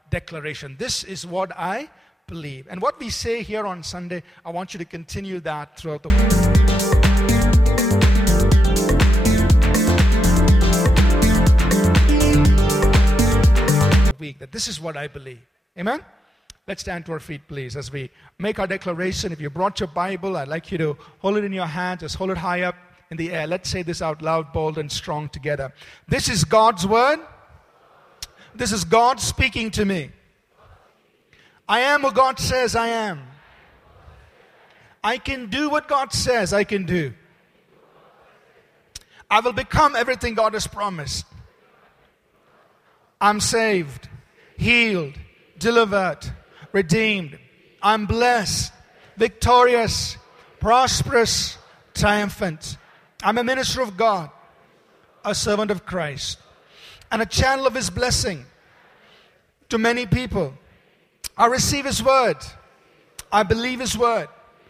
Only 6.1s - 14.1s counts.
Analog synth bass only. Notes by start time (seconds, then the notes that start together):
6.30 G1
6.43 G1
6.68 G1
6.92 G1
7.29 G1
7.41 G1
7.66 G1
7.91 G2
8.27 G1
8.40 G1
8.64 F1
8.89 F1
9.25 F1
9.38 F1
9.63 F1
9.88 F2
10.24 F1
10.37 F1
10.61 F1
10.86 F1
11.22 F1
11.35 F1
11.60 F1
11.84 F2
12.20 F1
12.33 F1
12.58 G1
12.82 G1
13.19 G1
13.32 G1
13.56 G1
13.81 G2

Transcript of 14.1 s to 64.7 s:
week, that this is what I believe. Amen? Let's stand to our feet, please, as we make our declaration. If you brought your Bible, I'd like you to hold it in your hand, just hold it high up in the air. Let's say this out loud, bold, and strong together. This is God's word. This is God speaking to me. I am what God says I am. I can do what God says I can do. I will become everything God has promised. I'm saved, healed, delivered, redeemed. I'm blessed, victorious, prosperous, triumphant. I'm a minister of God, a servant of Christ, and a channel of His blessing to many people. I receive His word, I believe His word